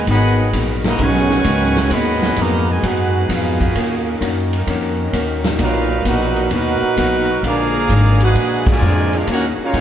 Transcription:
Already playing: trombone section D#3 G#3 B3 G#4
0.07 upright bass G#1, hollow-body jazz guitar G#2 F#3 B3 D#4, trombone section D#3 F#3 B3, trumpet section F#5 B5, kick, ride
0.11 trumpet section G#4 D#5
0.52 upright bass A#1, hollow-body jazz guitar G#2 F#3 B3 D#4, kick, hi-hat pedal, ride
0.84 trombone section A#3, trumpet section F#4 D#5 A#5, snare, ride
0.88 trumpet section B4
0.98 upright bass B1, hollow-body jazz guitar G#2 F#3 B3 D#4, trombone section D#3 F#3 C#4 G#4, kick, ride
1.03 trumpet section B4 F#5 G#5 C#6
1.14 snare
1.30 snare
1.44 upright bass C#2, hollow-body jazz guitar G#2 F#3 B3 D#4, kick, hi-hat pedal, ride
1.77 snare, ride
1.90 upright bass D#2, hollow-body jazz guitar G#2 F#3 B3 D#4, trombone section D#3 F#3 B3, trumpet section F#5 B5, kick, ride
1.94 trumpet section G#4 D#5
2.22 snare
2.36 upright bass F2, hollow-body jazz guitar G#2 F#3 B3 D#4, trombone section A#3, kick, hi-hat pedal, ride
2.41 trumpet section F#4 B4 D#5 A#5
2.68 trombone section B2 D#3 G#3, trumpet section F#4 B4 D#5 G#5
2.81 upright bass F#2, hollow-body jazz guitar G#2 F#3 B3 D#4, trombone section B3 D#4 F#4, kick, ride
2.86 trumpet section D#4 G#4 B4 F#5
3.27 upright bass F2, hollow-body jazz guitar G#2 F#3 B3 D#4, trombone section B3 F4 F#4, kick, hi-hat pedal, ride
3.32 trumpet section D#4 G#4 B4 F5
3.61 kick, ride
3.74 upright bass D#2, hollow-body jazz guitar D#3 A#3 C#4 F#4, trombone section D#3 A#3 C#4 D#4, kick, ride
4.21 upright bass F#2, hollow-body jazz guitar D#3 A#3 C#4 F#4, kick, hi-hat pedal, ride
4.53 ride
4.67 upright bass F2, hollow-body jazz guitar D#3 A#3 C#4 F#4, kick, ride
5.13 upright bass D#2, hollow-body jazz guitar D#3 A#3 C#4 F#4, kick, hi-hat pedal, ride
5.44 snare, ride
5.59 upright bass B1, trombone section A#2 F#3 F4, hollow-body jazz guitar B2 A#3 D#4 F#4, trumpet section D#4 A#4, kick, ride
5.63 trumpet section B4 F5
6.05 upright bass A#1, trombone section A#2 D#4 F#4, hollow-body jazz guitar B2 A#3 D#4 F#4, trumpet section D#4 A#4 B4 F#5, kick, hi-hat pedal, ride
6.36 ride
6.50 upright bass D#2, trombone section A#2 D#4 F#4, hollow-body jazz guitar B2 A#3 D#4 F#4, trumpet section D#4 B4, kick, ride
6.55 trumpet section A#4 F#5
6.82 muted upright bass stroke
6.96 upright bass B1, hollow-body jazz guitar B2 A#3 D#4 F#4, kick, hi-hat pedal, ride
7.42 upright bass A#1, hollow-body jazz guitar A#2 F3 G#3 D4, trombone section A#2 D3 F3 G#3 A#3 G#4, trumpet section D5, kick, ride
7.47 trumpet section G#4 F5 A#5
7.89 upright bass G#1, hollow-body jazz guitar A#2 F3 G#3 D4, kick, hi-hat pedal, ride
8.20 trombone section F#4, trumpet section G#4 B4 F#5, ride
8.25 trumpet section D#4
8.35 upright bass A#1, hollow-body jazz guitar A#2 F3 G#3 D4, kick, ride
8.67 trombone section F3 G#3, kick, crash
8.71 trombone section D3, trumpet section F4 A#4 D5 G#5
8.81 upright bass F2, hollow-body jazz guitar A#2 F3 G#3 D4, hi-hat pedal
9.13 trombone section G#3 D4 F4, trumpet section D4 G#4 A#4 F5, ride
9.27 upright bass D#2, trombone section C#3 F#3 A#3 C#4 D#4 F#4, hollow-body jazz guitar D#3 A#3 C#4 F#4, kick, ride
9.31 trumpet section D#4 A#4 C#5 F#5
9.58 trombone section C#4, muted upright bass stroke
9.62 trombone section A#3 F4, trumpet section D#4 A#4 C#5 F5
9.73 upright bass F#2, hollow-body jazz guitar D#3 A#3 C#4 F#4, kick, hi-hat pedal, ride

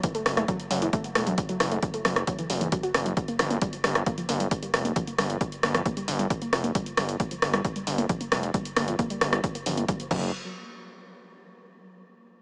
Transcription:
0.03 synth arpeggio sound E3, kick, closed hi-hat
0.15 synth arpeggio sound A3, closed hi-hat
0.26 analog synth bass F#1, cross-stick, open hi-hat
0.37 synth arpeggio sound A3, cross-stick, closed hi-hat
0.48 synth arpeggio sound F#3, kick, closed hi-hat
0.60 closed hi-hat
0.71 analog synth bass F#1, synth arpeggio sound F#3, open hi-hat
0.82 synth arpeggio sound E3, closed hi-hat
0.93 synth arpeggio sound A3, kick, closed hi-hat
1.04 closed hi-hat
1.15 analog synth bass E1, synth arpeggio sound A3, cross-stick, open hi-hat
1.27 synth arpeggio sound F#3, closed hi-hat
1.38 kick, closed hi-hat
1.49 synth arpeggio sound F#3, closed hi-hat
1.60 analog synth bass F#1, synth arpeggio sound E3, cross-stick, open hi-hat
1.71 synth arpeggio sound A3, closed hi-hat
1.82 kick, closed hi-hat
1.94 synth arpeggio sound A3, closed hi-hat
2.05 analog synth bass F#1, synth arpeggio sound F#3, cross-stick, open hi-hat
2.16 cross-stick, closed hi-hat
2.27 synth arpeggio sound F#3, kick, closed hi-hat
2.39 synth arpeggio sound E3, closed hi-hat
2.50 analog synth bass F#1, synth arpeggio sound F#3, open hi-hat
2.61 synth arpeggio sound E3, closed hi-hat
2.72 synth arpeggio sound F#3, kick, closed hi-hat
2.83 synth arpeggio sound F#4, closed hi-hat
2.94 analog synth bass F#1, cross-stick, open hi-hat
3.06 synth arpeggio sound F#3, closed hi-hat
3.17 kick, closed hi-hat
3.28 synth arpeggio sound A#3, closed hi-hat
3.39 analog synth bass G1, synth arpeggio sound F3, cross-stick, open hi-hat
3.51 synth arpeggio sound A#3, closed hi-hat
3.62 synth arpeggio sound G3, kick, closed hi-hat
3.73 closed hi-hat
3.84 analog synth bass G1, synth arpeggio sound G3, cross-stick, open hi-hat
3.95 cross-stick, closed hi-hat
4.06 synth arpeggio sound A#3, kick, closed hi-hat
4.18 synth arpeggio sound F3, closed hi-hat
4.29 analog synth bass G1, synth arpeggio sound A#3, open hi-hat
4.40 synth arpeggio sound G3, closed hi-hat
4.51 kick, closed hi-hat
4.62 synth arpeggio sound G3, closed hi-hat
4.74 analog synth bass F1, cross-stick, open hi-hat
4.85 synth arpeggio sound A#3, closed hi-hat
4.96 synth arpeggio sound F3, kick, closed hi-hat
5.07 synth arpeggio sound A#3, closed hi-hat
5.18 analog synth bass G1, synth arpeggio sound G3, cross-stick, open hi-hat
5.30 closed hi-hat
5.41 synth arpeggio sound G3, kick, closed hi-hat
5.52 closed hi-hat
5.63 analog synth bass G1, synth arpeggio sound A#3, cross-stick, open hi-hat
5.74 synth arpeggio sound F3, cross-stick, closed hi-hat
5.86 synth arpeggio sound A#3, kick, closed hi-hat
5.97 synth arpeggio sound G3, closed hi-hat
6.08 analog synth bass G1, open hi-hat
6.19 synth arpeggio sound G3, closed hi-hat
6.30 kick, closed hi-hat
6.42 synth arpeggio sound A#3, closed hi-hat
6.53 analog synth bass F1, synth arpeggio sound F3, cross-stick, open hi-hat
6.64 synth arpeggio sound A#3, closed hi-hat
6.75 synth arpeggio sound G3, kick, closed hi-hat
6.86 closed hi-hat
6.97 analog synth bass G1, synth arpeggio sound G3, cross-stick, open hi-hat
7.09 closed hi-hat
7.20 synth arpeggio sound A#3, kick, closed hi-hat
7.31 synth arpeggio sound F3, closed hi-hat
7.42 analog synth bass G1, synth arpeggio sound A#3, cross-stick, open hi-hat
7.53 synth arpeggio sound G3, cross-stick, closed hi-hat
7.65 kick, closed hi-hat
7.76 synth arpeggio sound G3, closed hi-hat
7.87 analog synth bass G1, open hi-hat
7.98 synth arpeggio sound A#3, closed hi-hat
8.09 synth arpeggio sound F3, kick, closed hi-hat
8.21 synth arpeggio sound A#3, closed hi-hat
8.32 analog synth bass F1, synth arpeggio sound G3, cross-stick, open hi-hat
8.43 closed hi-hat
8.54 synth arpeggio sound G3, kick, closed hi-hat
8.65 closed hi-hat
8.76 analog synth bass G1, synth arpeggio sound A#3, cross-stick, open hi-hat
8.88 synth arpeggio sound F3, closed hi-hat
8.99 synth arpeggio sound A#3, kick, closed hi-hat
9.10 synth arpeggio sound G3, closed hi-hat
9.21 analog synth bass G1, cross-stick, open hi-hat
9.33 synth arpeggio sound G3, cross-stick, closed hi-hat
9.44 kick, closed hi-hat
9.55 synth arpeggio sound A#3, closed hi-hat
9.66 analog synth bass G1, synth arpeggio sound F3, open hi-hat
9.77 synth arpeggio sound A#3, closed hi-hat
9.88 synth arpeggio sound G3, kick, closed hi-hat
10.00 closed hi-hat
10.11 analog synth bass F#1, synth arpeggio sound F#3, kick, crash

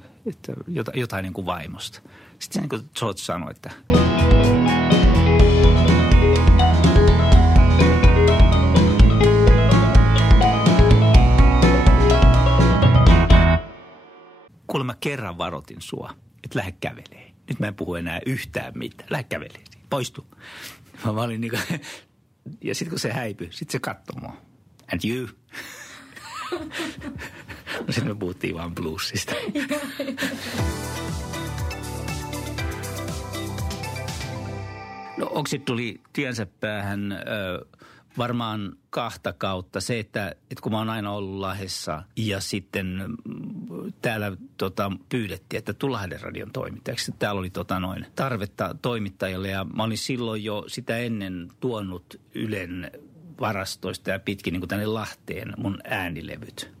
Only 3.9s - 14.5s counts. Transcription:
Already playing: picked electric bass E1, clean electric guitar E2 E3
3.94 overdriven electric guitar E3 G#3 B3, clean electric guitar D#5, snare, closed hi-hat
3.98 clean electric guitar G#3, overdriven electric guitar E4
4.07 clean electric guitar E5
4.17 picked electric bass E1, clean electric guitar E3 B4, closed hi-hat
4.29 picked electric bass G#1, clean electric guitar E5, kick
4.40 clean electric guitar B2 B4, closed hi-hat
4.53 clean electric guitar C#5
4.66 overdriven electric guitar B3 E4, clean electric guitar F#4 G#5, closed hi-hat
4.70 overdriven electric guitar G#3
4.79 clean electric guitar E5
4.90 overdriven electric guitar E3 G#3 B3 E4, clean electric guitar D#5, snare, closed hi-hat
5.03 clean electric guitar C#5, kick
5.14 picked electric bass E1, clean electric guitar E3 B4, overdriven electric guitar B3 E4, closed hi-hat
5.18 overdriven electric guitar G#3
5.26 clean electric guitar G#4
5.39 picked electric bass E1, clean electric guitar E2 G#4, kick, crash
5.63 picked electric bass E1, clean electric guitar G#3 B4, kick, ride
5.76 clean electric guitar E5, snare
5.85 clean electric guitar B4, snare, ride
5.90 clean electric guitar F#4
5.99 clean electric guitar D#5
6.09 picked electric bass E1, clean electric guitar B4, kick, ride
6.14 clean electric guitar D#4
6.22 clean electric guitar G#4
6.33 clean electric guitar G#3 B4, ride
6.47 picked electric bass E2, kick
6.59 clean electric guitar E3 F#5, ride
6.70 clean electric guitar D#5, snare
6.83 clean electric guitar G#3 E5, snare, ride
6.96 picked electric bass E1, clean electric guitar G#4, kick
7.07 picked electric bass E1, clean electric guitar E3 A4, kick, ride
7.19 clean electric guitar E5
7.32 clean electric guitar E2 F#5, picked electric bass E2, kick, ride
7.56 picked electric bass E1, clean electric guitar G#3 E5, kick, ride
7.68 clean electric guitar D#5, snare
7.79 clean electric guitar F#4 B4, snare, ride
7.92 clean electric guitar C#5
8.03 picked electric bass E1, clean electric guitar B4, kick, ride
8.07 clean electric guitar D#4
8.16 clean electric guitar G#4
8.27 clean electric guitar G#3 E5, ride
8.40 picked electric bass E1, kick
8.52 clean electric guitar F#2 D#5, ride
8.63 clean electric guitar C#5
8.75 clean electric guitar G#2 B4, snare, ride
8.87 clean electric guitar D#5, snare
8.98 picked electric bass A1, clean electric guitar A2 C#5, kick, ride
9.10 clean electric guitar D#5
9.21 picked electric bass A1, clean electric guitar G#4, ride
9.26 clean electric guitar G#3
9.47 picked electric bass A1, clean electric guitar B4, kick, ride
9.51 clean electric guitar G#4
9.58 clean electric guitar E5
9.69 clean electric guitar C#5, snare, ride
9.73 clean electric guitar C#4
9.82 clean electric guitar E5
9.93 picked electric bass A1, clean electric guitar G#3 C#5, kick, ride
10.06 clean electric guitar A4
10.16 clean electric guitar C#5, ride
10.20 clean electric guitar E3
10.31 picked electric bass A2, kick
10.41 clean electric guitar G#3 F#5, ride
10.53 clean electric guitar D#5
10.66 clean electric guitar E3 E5, snare, ride
10.78 picked electric bass A1, clean electric guitar G#4, kick
10.89 picked electric bass A1, clean electric guitar A2 A4, kick, ride
11.02 clean electric guitar E5
11.13 picked electric bass B1, clean electric guitar B2 F#5, kick, ride
11.38 picked electric bass B1, clean electric guitar C#4 E5, kick, ride
11.51 clean electric guitar D#5
11.62 clean electric guitar A4 B4, snare, ride
11.74 clean electric guitar C#5
11.86 picked electric bass B1, clean electric guitar E4 B4, kick, ride
11.98 clean electric guitar G#4, snare
12.10 clean electric guitar E5, ride
12.14 clean electric guitar C#4
12.22 picked electric bass B1, kick
12.34 clean electric guitar E3 D#5, ride
12.46 clean electric guitar C#5
12.58 clean electric guitar C#4 B4, snare
12.70 clean electric guitar D#5, mid tom
12.82 picked electric bass B2, clean electric guitar E3 C#5, mid tom
12.94 clean electric guitar D#5, floor tom
13.06 picked electric bass E2, clean electric guitar E2 E3 G#3 D#4 E4, kick, snare
13.11 clean electric guitar F#4
13.30 picked electric bass E2, clean electric guitar E2 E3 G#3 D#4 E4 F#4, kick, crash

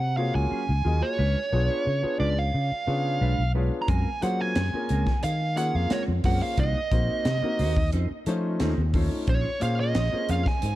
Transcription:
Already playing: fretless electric bass C3, lead electric guitar F#5
0.01 muted clean electric guitar stroke
0.17 grand piano A#3 F4 F#4 G#4 C#5, lead electric guitar F5
0.35 fretless electric bass C#2, lead electric guitar G#5, muted clean electric guitar stroke
0.50 clean electric guitar F#3 C#4 F4 G#4, muted fretless electric bass stroke
0.69 fretless electric bass C#2
0.84 fretless electric bass D#2, clean electric guitar F#3 C#4 F4 G#4, grand piano A#3 F4 F#4 G#4 D#5
1.02 lead electric guitar C#5, muted clean electric guitar stroke
1.18 fretless electric bass C#2, clean electric guitar G#3 D4 F4 B4
1.52 fretless electric bass B1, grand piano B3 D4 F4 G#4 C#5, muted clean electric guitar stroke
1.69 clean electric guitar D4 F4 B4
1.85 fretless electric bass C#3, muted clean electric guitar stroke
2.02 grand piano B3 D4 F4 G#4 B4, muted clean electric guitar stroke, muted fretless electric bass stroke
2.18 fretless electric bass C#2, clean electric guitar G#3 D4 F4 B4, lead electric guitar D5
2.36 lead electric guitar F5, muted clean electric guitar stroke
2.53 fretless electric bass C#3, grand piano G#4 C#5
2.70 muted clean electric guitar stroke, muted fretless electric bass stroke
2.87 fretless electric bass C#3, grand piano B3 D4 F4 G#4 C#5, muted clean electric guitar stroke
3.05 muted clean electric guitar stroke
3.21 fretless electric bass B1, clean electric guitar G#3 D4 F4 B4
3.38 fretless electric bass B1
3.54 clean electric guitar G#3 D4 F4 B4, grand piano B3 D4 F4 G#4 C#5
3.71 muted clean electric guitar stroke
3.82 lead electric guitar A#5
3.88 fretless electric bass F#2, clean electric guitar G#3 C4 F4 A#4, lead electric guitar G#5, kick, closed hi-hat
4.21 fretless electric bass F#3, grand piano A#3 C#4 F4 G#4 C5, lead electric guitar F#5, muted clean electric guitar stroke, closed hi-hat
4.39 clean electric guitar C4 F4 A#4, lead electric guitar G#5
4.55 fretless electric bass F#2, snare, closed hi-hat
4.73 grand piano A#3 C#4 F4 G#4 A#4, muted clean electric guitar stroke, muted fretless electric bass stroke
4.89 fretless electric bass C#2, clean electric guitar G#3 C4 F4 A#4, closed hi-hat
5.07 muted fretless electric bass stroke, muted clean electric guitar stroke, kick, snare
5.23 fretless electric bass D#3, grand piano G#4 D#5, lead electric guitar F5, closed hi-hat
5.41 muted clean electric guitar stroke
5.56 grand piano A#3 C#4 F4 G#4 C#5, lead electric guitar F#5, muted clean electric guitar stroke, closed hi-hat
5.75 fretless electric bass F2, lead electric guitar F5, muted clean electric guitar stroke
5.90 clean electric guitar G#3 C4 F4 A#4, lead electric guitar C#5, muted fretless electric bass stroke, snare, closed hi-hat
6.08 fretless electric bass F2
6.24 fretless electric bass F#2, clean electric guitar G#3 C4 F4 A#4, grand piano A#3 C#4 F4 G#4 C5, lead electric guitar F#5, kick, open hi-hat
6.41 lead electric guitar F5, muted clean electric guitar stroke
6.57 fretless electric bass C2, clean electric guitar A#3 D#4 F#4 C5, lead electric guitar D#5, kick, closed hi-hat
6.91 fretless electric bass A#1, grand piano A#3 C4 D#4 F#4 C5, muted clean electric guitar stroke, kick, closed hi-hat
7.09 clean electric guitar D#4 F#4 C5
7.25 fretless electric bass C3, snare, closed hi-hat
7.42 grand piano A#3 C4 D#4 F#4 A#4, muted fretless electric bass stroke, muted clean electric guitar stroke
7.59 fretless electric bass D#2, clean electric guitar A#3 D#4 F#4 C5, open hi-hat
7.76 muted clean electric guitar stroke, kick
7.93 fretless electric bass F2, clean electric guitar C#4 D#4 A4 C5, grand piano F4 C5, closed hi-hat
8.11 muted clean electric guitar stroke, muted fretless electric bass stroke
8.26 fretless electric bass F3, grand piano A3 C#4 D#4 F4 C5, muted clean electric guitar stroke, closed hi-hat
8.45 muted clean electric guitar stroke
8.60 fretless electric bass D#2, clean electric guitar C#4 D#4 A4 C5, snare, closed hi-hat
8.78 fretless electric bass D#2
8.94 grand piano A3 C#4 D#4 F4 C#5, clean electric guitar C#4 D#4 A4 C5, kick, open hi-hat
9.12 muted clean electric guitar stroke
9.27 fretless electric bass A#1, clean electric guitar C#4 F4 G#4 C5, lead electric guitar C#5, kick, closed hi-hat
9.60 fretless electric bass A#2, grand piano A#3 C#4 F4 G#4 C5, lead electric guitar F5, muted clean electric guitar stroke, closed hi-hat
9.80 clean electric guitar F4 G#4 C5, lead electric guitar D#5
9.95 fretless electric bass A#1, snare, closed hi-hat
10.12 grand piano A#3 C#4 F4 G#4 C5, muted clean electric guitar stroke, muted fretless electric bass stroke
10.29 fretless electric bass F2, clean electric guitar C#4 F4 G#4 C5, lead electric guitar F5, closed hi-hat
10.46 lead electric guitar G#5, muted fretless electric bass stroke, muted clean electric guitar stroke, kick, snare
10.62 fretless electric bass G#2, grand piano G#4 C5, closed hi-hat

